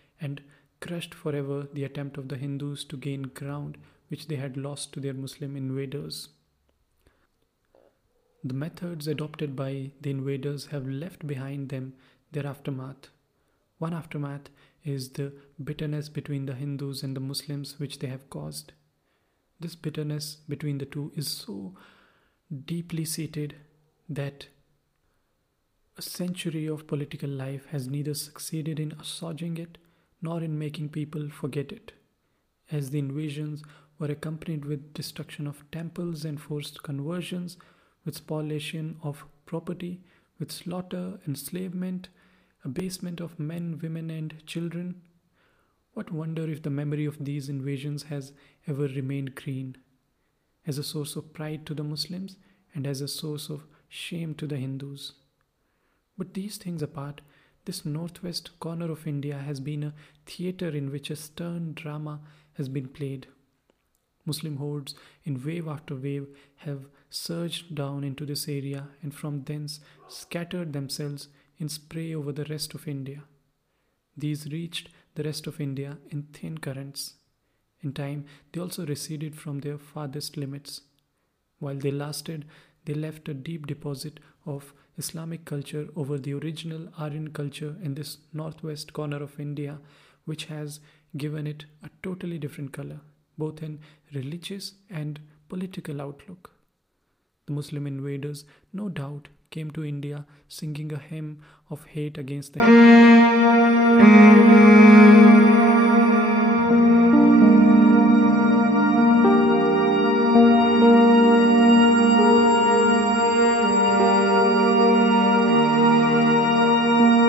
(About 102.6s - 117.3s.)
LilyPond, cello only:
\new Staff \with { instrumentName = "Cello" } { \clef bass \time 4/4 \key bes \mixolydian \tempo 4 = 66 bes4 r8 aes8 aes4. r8 | f2 d8 ees8 f4 | aes4. g8 aes8 aes4 bes8 | g4 g4 ees4. r8 | }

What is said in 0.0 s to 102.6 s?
and crushed forever the attempt of the Hindus to gain ground which they had lost to their Muslim invaders. The methods adopted by the invaders have left behind them their aftermath. One aftermath is the bitterness between the Hindus and the Muslims which they have caused. This bitterness between the two is so deeply seated that a century of political life has neither succeeded in assuaging it nor in making people forget it, as the invasions were accompanied with destruction of temples and forced conversions, with spoliation of property, with slaughter, enslavement, abasement of men, women, and children. What wonder if the memory of these invasions has ever remained green? As a source of pride to the Muslims and as a source of shame to the Hindus. But these things apart, this northwest corner of India has been a theatre in which a stern drama has been played. Muslim hordes, in wave after wave, have surged down into this area and from thence scattered themselves in spray over the rest of India. These reached the rest of India in thin currents. In time, they also receded from their farthest limits. While they lasted, they left a deep deposit of Islamic culture over the original Aryan culture in this northwest corner of India, which has given it a totally different color, both in religious and political outlook. The Muslim invaders, no doubt, came to India singing a hymn of hate against the